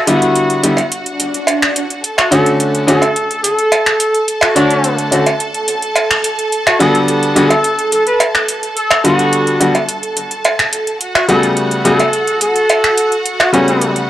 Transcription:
Already playing: F#4 F#5
0.07 D3 G3 B3 E4 F#4, closed hi-hat
0.22 closed hi-hat
0.36 closed hi-hat
0.50 closed hi-hat
0.63 D3 G3 B3 E4, closed hi-hat
0.77 closed hi-hat, cowbell
0.91 closed hi-hat, swell
1.06 closed hi-hat
1.20 closed hi-hat
1.34 closed hi-hat
1.47 closed hi-hat, cowbell
1.62 finger snap, closed hi-hat
1.76 closed hi-hat
1.90 closed hi-hat
2.03 A4 A5, closed hi-hat
2.18 F#4, finger snap, closed hi-hat, cowbell
2.31 D3 A3 C#4 F#4 A4, closed hi-hat
2.46 closed hi-hat
2.60 closed hi-hat
2.75 closed hi-hat
2.87 D3 A3 C#4 F#4 A4, closed hi-hat
3.02 closed hi-hat, cowbell
3.16 closed hi-hat
3.31 closed hi-hat
3.44 A4, closed hi-hat
3.59 closed hi-hat
3.72 closed hi-hat, cowbell
3.86 finger snap, closed hi-hat
4.00 closed hi-hat
4.14 closed hi-hat
4.28 closed hi-hat
4.41 F#4, finger snap, closed hi-hat, cowbell
4.55 D3 A3 D4 F#4 C#5, closed hi-hat
4.71 closed hi-hat
4.84 closed hi-hat
4.98 closed hi-hat
5.11 D3 A3 C#4 F#4, closed hi-hat
5.26 closed hi-hat, cowbell
5.40 closed hi-hat
5.54 closed hi-hat
5.68 closed hi-hat
5.82 closed hi-hat
5.96 closed hi-hat, cowbell
6.11 finger snap, closed hi-hat
6.24 closed hi-hat
6.39 closed hi-hat
6.52 closed hi-hat
6.66 F#4, finger snap, closed hi-hat, cowbell
6.79 D3 G3 B3 F#4 A4, closed hi-hat
6.95 closed hi-hat
7.08 closed hi-hat
7.23 closed hi-hat
7.35 D3 G3 B3 F#4 A4, closed hi-hat
7.50 closed hi-hat, cowbell
7.64 closed hi-hat
7.79 closed hi-hat
7.92 A4, closed hi-hat
8.07 B4, closed hi-hat
8.20 closed hi-hat, cowbell
8.35 finger snap, closed hi-hat
8.48 closed hi-hat
8.63 closed hi-hat
8.77 A4, closed hi-hat
8.91 finger snap, closed hi-hat, cowbell
9.04 D3 G3 B3 F#4, closed hi-hat
9.19 closed hi-hat
9.33 closed hi-hat
9.47 closed hi-hat
9.60 D3 G3 B3 F#4, closed hi-hat
9.75 closed hi-hat, cowbell
9.89 closed hi-hat
10.03 closed hi-hat
10.17 closed hi-hat
10.31 closed hi-hat
10.45 closed hi-hat, cowbell
10.59 finger snap, closed hi-hat
10.73 closed hi-hat
10.87 closed hi-hat
11.01 F#4 F#5, closed hi-hat
11.15 F#4, finger snap, closed hi-hat, cowbell
11.28 C#3 G3 A3 B3 F#4 A4, closed hi-hat
11.43 closed hi-hat
11.57 closed hi-hat
11.71 closed hi-hat
11.85 C#3 G3 A3 B3 F#4 A4, closed hi-hat
11.99 closed hi-hat, cowbell
12.13 closed hi-hat
12.27 closed hi-hat
12.41 A4, closed hi-hat
12.56 closed hi-hat
12.69 closed hi-hat, cowbell
12.84 finger snap, closed hi-hat
12.97 closed hi-hat
13.12 closed hi-hat
13.25 closed hi-hat
13.40 F#4, finger snap, closed hi-hat, cowbell
13.53 C#3 G3 A3 B3 C#4 F#4, closed hi-hat
13.68 closed hi-hat
13.81 closed hi-hat
13.96 closed hi-hat

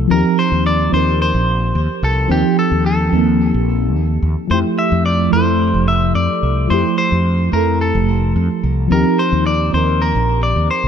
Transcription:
Already playing: F3 A3 E4 A4
0.07 D#2 F3 C4 A#4
0.12 D#4 G4
0.39 C5
0.52 D#2
0.66 D5
0.90 D#2 F3 C4
0.94 D#4 A#4 C5
1.22 C5
1.34 A#1
1.75 D#2
2.03 C2 A4
2.27 D#2 F3 C4
2.31 D#4 G4
2.59 A4
2.72 D#2
2.86 A4
3.10 D#2 F3 C4
3.14 A#3 D#4
3.54 A#1
3.95 D#2
4.22 D#2
4.48 F2 F3 A3 C5
4.52 E4 G4
4.79 E5
4.92 F2
5.06 D5
5.30 F2 F3 A3 C5
5.34 E4 A4
5.74 F1
5.88 E5
6.15 F2 D5
6.43 C2
6.67 F2 F3 A3 C5
6.72 E4 G4
6.98 C5
7.12 F2
7.50 F2 F3 A3 A#4
7.54 E4 A4
7.81 A4
7.95 F1
8.36 F2
8.63 C2
8.88 D#2 F3 C4
8.92 D#4 G4 A#4
9.19 C5
9.33 D#2
9.46 D5
9.70 D#2 F3 C4 C5
9.75 D#4 A#4
10.02 A#4
10.15 A#1
10.43 D5
10.56 D#2
10.71 C5
10.84 C2

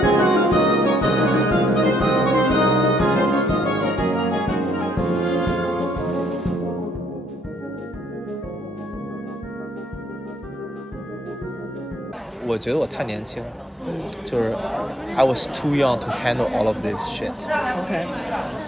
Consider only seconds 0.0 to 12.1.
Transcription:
Already playing: F#4 D#5
0.02 C#2 C4 G#4 G#5 G#6, concert bass drum, snare
0.18 F#3 A#3 D#4 F#4 F#5 F#6
0.35 F#3 A#3 D#4 F4 F5 F6
0.51 C#2 A#3 D#4 F#4 D#5 D#6, concert bass drum, snare
0.68 F#3 A#3 D#4, snare
0.85 F#3 A#3 C#4 D#4 C#5 C#6, snare
1.01 C2 G#3 D#4 G#4 D#5 F#5 D#6, concert bass drum, snare, crash
1.18 F#3 G#3 D#4
1.26 C#4 C#5 C#6
1.34 F#3 G#3 D#4 D#5 D#6
1.50 C2 F4 F5 F6, concert bass drum, snare
1.67 F#3 G#3 D#4, snare
1.75 D#4 D#5 D#6
1.83 F#3 G#3 C4 D#4 C5 C6, snare
2.00 C2 C4 D#4 G#4 D#5 F#5 D#6, concert bass drum, snare
2.16 F#3 G#3 D#4
2.25 C#4 C#5 C#6
2.33 F#3 G#3 C4 D#4 C5 C6
2.49 C2 D#4 G#4 D#5 F#5 D#6, concert bass drum, snare
2.65 F#3 G#3 D#4, snare
2.82 F#3 G#3 D#4, snare
2.99 C#2 G#3 F4 G#4 F5 G#5, concert bass drum, snare, crash
3.15 F3 G#3 C4 C#4 C5 C6
3.32 F3 G#3 C#4 C#5 C#6
3.48 G#1 G#3 D#4 D#5 D#6, concert bass drum, snare
3.65 F3 G#3 C#4 C#5 C#6, snare
3.81 F3 G#3 A#3 C#4 A#4 A#5, snare
3.97 F#2 G#3 A#3 F#4 G#4 D#5 G#5, concert bass drum, snare
4.13 D#3 F#3 A#3 A#4 A#5
4.23 C#5
4.30 D#3 F#3 G#3 A#3 G#4 G#5
4.47 F#2 F#3 D#4 F#4 G#4 C5 F#5, concert bass drum, snare
4.64 D#3 G#3 C4, snare
4.72 A#3 A#4 A#5
4.80 D#3 G#3 C4 G#4 G#5, snare
4.97 F2 F3 C#4 F4 G#4 C#5 F5, concert bass drum, snare, crash
5.13 F3 G#3 C#4
5.30 F3 G#3 C#4
5.47 F2 G#3, concert bass drum, snare
5.63 F3 G#3 C4 C#4, snare
5.79 F3 G#3 C#4, snare
5.96 F2 D#4, concert bass drum, snare
6.12 F3 G#3 C#4
6.29 F3 G#3 A#3 C#4
6.45 F2 G#3, concert bass drum, snare
6.62 F3 G#3 A#3 C#4
6.78 F3 G#3 C#4
6.95 C#2 G#3, concert bass drum
7.11 C4 C#4 F4 G#4 G#5
7.27 C#4 F4 G#4 G#5, snare
7.44 G#1 D#4 A#4, concert bass drum
7.61 C#4 F4 G#4 G#5
7.76 A#3 C#4 F4 G#4 G#5, snare
7.93 C#2 G#3 G#4, concert bass drum
8.10 A#3 C#4 F4 G#4 G#5
8.26 G#3 C#4 F4 G#4 G#5, snare
8.42 G#1 F3 C#5, concert bass drum
8.59 F#3 C#4 F4 G#4 G#5
8.76 G#3 C#4 F4 G#4 G#5, snare
8.93 C#2 A#3, concert bass drum
9.09 A#3 D#4 G4 D#5
9.25 A#3 D#4 G4 D#5, snare
9.43 C#2 A#4, concert bass drum
9.59 A#3 D#4 G4 D#5
9.75 A#3 D#4 G4 D#5, snare
9.93 C#2, concert bass drum
10.08 A#3 D#4 G4 D#5
10.25 A#3 D#4 G4 D#5, snare
10.42 C#2 G4, concert bass drum
10.58 A#3 D#4 G4 D#5
10.75 A#3 D#4 G4 D#5, snare
10.91 C2 C4 G#4, concert bass drum
11.08 G#3 D#4 G#4 D#5
11.24 G#3 D#4 F4 G#4 D#5, snare
11.41 C2 F#4 A#4, concert bass drum
11.57 G#3 D#4 F4 G#4 D#5
11.74 G#3 C#4 D#4 G#4 D#5, snare
11.91 C2 C4 G#4, concert bass drum
12.07 G#3 C#4 D#4 G#4 D#5

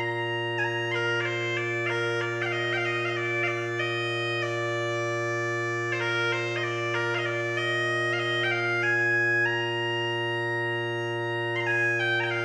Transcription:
Already playing: A#2
0.00 A#5
0.59 G#5
0.64 A#5
0.91 A#4 C6
1.21 D5
1.25 C5
1.57 D5
1.86 A#4 F5
2.21 D5
2.42 F5 G5
2.52 D#5
2.73 G5
2.77 F5
2.85 D#5
3.05 D#5 F5
3.16 D5
3.43 F5
3.47 D5
3.79 D#5
4.42 D5
5.92 C5
6.00 A#4
6.32 C5
6.56 D#5
6.63 D5
6.94 A#4
7.15 D#5 F5
7.26 D5
7.57 D#5
8.13 F5
8.19 D#5
8.43 G5
8.51 F5
8.83 G#5
9.46 A#5
11.56 C6
11.60 A#5
11.67 G#5
11.99 G5
12.20 G5 A#5
12.31 F5

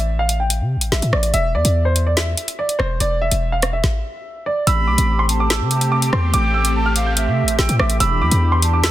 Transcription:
Already playing: A1 E5
0.19 F5
0.29 closed hi-hat
0.40 G5
0.50 closed hi-hat
0.61 C3
0.76 A1
0.81 closed hi-hat
0.92 A1 E5, snare
1.02 A2, closed hi-hat
1.13 A1 D5, cross-stick
1.23 closed hi-hat
1.34 E1 E5, closed hi-hat
1.54 E2 D5
1.65 E2, closed hi-hat
1.85 C5
1.96 closed hi-hat
2.07 D5
2.17 E5, snare, closed hi-hat
2.37 closed hi-hat
2.48 closed hi-hat
2.59 D5
2.69 closed hi-hat
2.79 E1 C5, cross-stick
3.00 E1 D5, closed hi-hat
3.22 E5
3.31 E1, closed hi-hat
3.52 F5
3.62 cross-stick, closed hi-hat
3.73 E5
3.84 kick, snare
4.46 D5
4.67 A1 A3 C4 G4 B5 E6, closed hi-hat
4.87 B1 D6
4.98 A1, closed hi-hat
5.19 C6
5.29 A5, closed hi-hat
5.40 D6
5.50 E6, snare, closed hi-hat
5.61 C3
5.71 closed hi-hat
5.81 closed hi-hat
5.92 D6
6.02 closed hi-hat
6.13 E2 G5 C6, cross-stick
6.34 A1 G5 D6, closed hi-hat
6.54 E6
6.65 closed hi-hat
6.75 A5
6.86 F6
6.96 F5, closed hi-hat
7.06 G6
7.17 E5, closed hi-hat
7.27 C3
7.43 A1
7.48 closed hi-hat
7.59 A1 G5 E6, snare
7.69 A2, closed hi-hat
7.79 A1 E5 D6, cross-stick
7.90 closed hi-hat
8.00 E1 E3 D4 G4 B5 E6, closed hi-hat
8.21 E2 D6
8.31 E2, closed hi-hat
8.52 C6
8.62 A5, closed hi-hat
8.73 D6
8.84 E6, snare, closed hi-hat

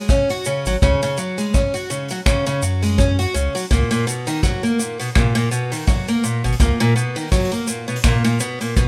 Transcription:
0.09 C#4, kick, shaker
0.29 F#4, open hi-hat, shaker
0.45 C#3, shaker
0.65 G#1 F#3, open hi-hat, shaker
0.82 C#2 C#3, kick, shaker
1.02 C#3, open hi-hat, shaker
1.17 F#3, shaker
1.38 G#3, open hi-hat, shaker
1.54 C#4, kick, shaker
1.74 F#4, open hi-hat, shaker
1.90 C#3, shaker
2.08 F#3, open hi-hat, shaker
2.26 C#3, finger snap, kick, shaker
2.46 C#3, open hi-hat, shaker
2.62 F#2 F#3, shaker
2.83 G#3, open hi-hat, shaker
2.98 C#4, kick, shaker
3.19 F#4, open hi-hat, shaker
3.34 C#2 C#3, shaker
3.55 F#3, open hi-hat, shaker
3.71 C#2 A#2, kick, shaker
3.91 A#2, open hi-hat, shaker
4.07 B2, shaker
4.27 D#3, open hi-hat, shaker
4.43 F#3, kick, shaker
4.63 A#3, open hi-hat, shaker
4.79 A#2, shaker
4.99 B2, open hi-hat, shaker
5.15 A#2, finger snap, kick, shaker
5.35 A#2, open hi-hat, shaker
5.51 B2, shaker
5.71 D#3, open hi-hat, shaker
5.87 F#3, kick, shaker
6.07 A#3, open hi-hat, shaker
6.24 A#2, shaker
6.44 G#1 B2, shaker
6.52 open hi-hat
6.60 C#2 A#2, kick, shaker
6.80 A#2, open hi-hat, shaker
6.96 B2, shaker
7.16 D#3, open hi-hat, shaker
7.21 open hi-hat
7.27 open hi-hat
7.32 F#3, kick, open hi-hat, shaker
7.39 open hi-hat
7.45 open hi-hat
7.52 A#3, open hi-hat, shaker
7.67 A#2, shaker
7.88 B2, shaker
7.96 open hi-hat
8.04 A#2, finger snap, kick, shaker
8.24 A#2, open hi-hat, shaker
8.40 B2, shaker
8.61 A#2, open hi-hat, shaker
8.77 B2, kick, shaker

